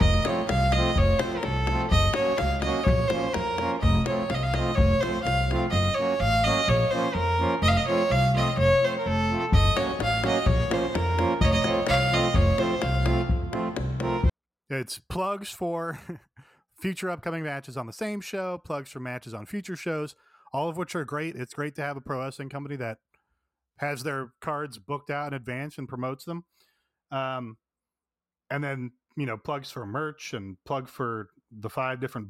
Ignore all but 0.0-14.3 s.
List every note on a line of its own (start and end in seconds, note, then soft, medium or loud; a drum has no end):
0.00 0.15 F1 loud
0.00 0.22 D#5 loud
0.00 davul low medium
0.14 davul high soft
0.22 0.42 F3 medium
0.22 0.42 A3 medium
0.22 0.29 D#5 medium
0.22 davul high medium
0.26 0.42 C4 medium
0.26 0.42 F4 medium
0.26 0.48 C#5 medium
0.49 0.78 C2 medium
0.49 0.74 F5 loud
0.49 davul high medium
0.72 0.90 F3 medium
0.72 0.91 C4 medium
0.72 1.00 D#5 medium
0.72 davul high medium
0.76 0.91 A3 medium
0.76 0.91 F4 medium
0.96 1.12 F1 loud
0.96 1.20 C#5 loud
0.96 davul low medium
1.18 1.37 F3 medium
1.18 1.37 A3 medium
1.18 1.37 C4 medium
1.18 1.39 C5 medium
1.18 davul high medium
1.23 1.38 F4 medium
1.32 davul high soft
1.37 1.46 A#4 medium
1.43 1.74 C2 medium
1.43 1.81 A4 medium
1.43 davul high medium
1.56 davul high soft
1.67 1.86 F3 medium
1.67 1.86 A3 medium
1.67 davul high medium
1.71 1.86 C4 medium
1.71 1.86 F4 medium
1.81 davul high soft
1.91 2.07 F#1 loud
1.91 2.14 D#5 loud
1.91 davul low medium
2.04 davul high soft
2.14 2.32 F#3 medium
2.14 2.33 A#3 medium
2.14 2.39 C#5 medium
2.14 davul high medium
2.18 2.33 C#4 medium
2.18 2.33 F#4 medium
2.38 2.69 C#2 medium
2.38 2.61 F5 medium
2.38 davul high medium
2.62 2.79 F#3 medium
2.62 2.80 A#3 medium
2.62 2.80 C#4 medium
2.62 2.81 F#4 medium
2.62 2.85 D#5 medium
2.62 davul high medium
2.84 3.10 C#5 loud
2.84 davul low loud
2.88 3.02 A#1 loud
2.99 davul high soft
3.08 3.28 F3 medium
3.08 3.35 C5 medium
3.08 davul high medium
3.12 3.28 A#3 medium
3.12 3.28 C#4 medium
3.12 3.28 F4 medium
3.33 3.64 F2 medium
3.33 3.71 A#4 medium
3.33 davul high medium
3.58 3.75 F3 medium
3.58 3.75 A#3 medium
3.58 3.76 C#4 medium
3.58 3.77 F4 medium
3.58 davul high medium
3.82 3.97 F1 loud
3.82 4.05 D#5 medium
3.82 davul low medium
3.95 davul high soft
4.06 4.23 F3 medium
4.06 4.23 A3 medium
4.06 4.23 C4 medium
4.06 4.23 F4 medium
4.06 4.32 C#5 medium
4.06 davul high medium
4.30 4.59 C2 medium
4.30 4.36 F5 loud
4.30 davul high medium
4.35 4.45 D#5 medium
4.43 4.56 F5 medium
4.54 4.71 F3 medium
4.54 4.71 A3 medium
4.54 4.72 C4 medium
4.54 4.76 D#5 medium
4.54 davul high medium
4.58 4.72 F4 medium
4.75 4.92 F1 loud
4.75 5.02 C#5 loud
4.75 davul low medium
4.92 davul high soft
5.00 5.18 F3 medium
5.00 5.17 A3 medium
5.00 5.19 C4 medium
5.00 5.19 F4 medium
5.00 5.22 C5 medium
5.00 davul high medium
5.23 5.54 C2 medium
5.23 5.58 F5 medium
5.23 davul high medium
5.40 davul high soft
5.49 5.65 F3 medium
5.49 5.66 A3 medium
5.49 5.66 C4 medium
5.49 5.66 F4 medium
5.49 davul high medium
5.63 davul high soft
5.71 5.87 F#1 loud
5.71 5.96 D#5 medium
5.95 6.13 F#3 medium
5.95 6.21 C#5 medium
5.99 6.14 A#3 medium
5.99 6.14 C#4 medium
5.99 6.14 F#4 medium
6.20 6.48 A1 medium
6.20 6.45 F5 loud
6.44 6.60 F#3 medium
6.44 6.60 A#3 medium
6.44 6.61 C#4 medium
6.44 6.61 F#4 medium
6.44 6.70 D#5 loud
6.68 6.82 A#1 loud
6.68 6.92 C#5 loud
6.91 7.08 F3 medium
6.91 7.08 A#3 medium
6.91 7.08 C#4 medium
6.91 7.08 F4 medium
6.91 7.16 C5 medium
7.14 7.43 F2 medium
7.14 7.51 A#4 loud
7.38 7.54 F3 medium
7.38 7.54 A#3 medium
7.38 7.55 C#4 medium
7.38 7.55 F4 medium
7.62 7.76 F1 loud
7.62 7.70 D#5 loud
7.68 7.78 F5 medium
7.77 7.86 D#5 loud
7.87 8.02 F3 medium
7.87 8.03 A3 medium
7.87 8.03 C4 medium
7.87 8.03 F4 medium
7.87 8.13 C#5 loud
8.10 8.38 C2 loud
8.10 8.34 F5 loud
8.34 8.49 F3 medium
8.34 8.49 A3 medium
8.34 8.50 C4 medium
8.34 8.50 F4 medium
8.34 8.57 D#5 medium
8.57 8.71 F1 loud
8.57 8.86 C#5 loud
8.80 8.96 F3 medium
8.80 8.96 A3 medium
8.80 8.97 C4 medium
8.80 8.97 F4 medium
8.85 8.98 C5 medium
8.98 9.08 A#4 medium
9.06 9.34 F1 medium
9.06 9.41 A4 loud
9.29 9.44 F3 medium
9.29 9.45 A3 medium
9.29 9.45 C4 medium
9.29 9.45 F4 medium
9.52 9.67 F#1 loud
9.52 9.78 D#5 loud
9.52 davul low medium
9.65 davul high soft
9.75 9.91 F#3 medium
9.75 9.91 A#3 medium
9.75 9.91 C#4 medium
9.75 9.92 F#4 medium
9.75 9.99 C#5 medium
9.75 davul high medium
9.99 10.27 A1 medium
9.99 davul high medium
10.03 10.23 F5 medium
10.21 10.38 F#3 medium
10.21 10.38 A#3 medium
10.21 10.38 C#4 medium
10.21 10.39 F#4 medium
10.21 davul high medium
10.28 10.48 D#5 medium
10.46 10.60 A#1 loud
10.46 10.75 C#5 medium
10.46 davul low medium
10.60 davul high soft
10.69 10.85 F3 medium
10.69 10.85 A#3 medium
10.69 10.86 C#4 medium
10.69 10.86 F4 medium
10.69 davul high medium
10.73 10.96 C5 medium
10.94 11.23 F2 medium
10.94 11.30 A#4 medium
10.94 davul high medium
11.17 11.33 F3 medium
11.17 11.33 A#3 medium
11.17 11.34 C#4 medium
11.17 11.34 F4 medium
11.17 davul high medium
11.41 11.55 F1 loud
11.41 11.54 C#5 medium
11.41 11.45 D#5 loud
11.41 davul low medium
11.52 11.64 D#5 loud
11.52 davul high soft
11.63 11.79 F3 medium
11.63 11.79 A3 medium
11.63 11.80 C4 medium
11.63 11.80 F4 medium
11.63 11.90 C#5 medium
11.63 davul high medium
11.87 12.17 C2 medium
11.87 12.15 F5 loud
11.87 davul high medium
12.11 12.27 F3 medium
12.11 12.28 A3 medium
12.11 12.27 C4 medium
12.11 12.28 F4 medium
12.11 12.37 D#5 medium
12.34 12.50 F1 loud
12.34 12.61 C#5 loud
12.34 davul low medium
12.47 davul high soft
12.57 12.74 F3 medium
12.57 12.74 A3 medium
12.57 12.75 C4 medium
12.57 12.75 F4 medium
12.57 12.83 C5 medium
12.57 davul high medium
12.71 davul high soft
12.82 13.12 C2 medium
12.82 13.19 F5 medium
12.82 davul high medium
12.94 davul high soft
13.03 13.21 F3 medium
13.03 13.21 A3 medium
13.03 13.22 C4 medium
13.03 13.22 F4 medium
13.03 davul high medium
13.19 davul high soft
13.29 13.45 F2 medium
13.29 davul low medium
13.50 13.68 F3 medium
13.50 13.68 A3 medium
13.50 13.69 C4 medium
13.50 13.69 F4 medium
13.50 davul high medium
13.76 14.06 C2 medium
13.76 davul high medium
13.99 14.16 F3 medium
13.99 14.16 A3 medium
13.99 14.17 C4 medium
13.99 14.17 F4 medium
13.99 14.24 A#4 medium
13.99 davul high medium
14.23 14.30 F2 medium
14.23 14.30 C5 medium
14.23 davul low medium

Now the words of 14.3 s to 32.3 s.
it's plugs for future upcoming matches on the same show, plugs for matches on future shows, all of which are great. It's great to have a pro wrestling company that has their cards booked out in advance and promotes them. Um, and then you know plugs for merch and plug for the five different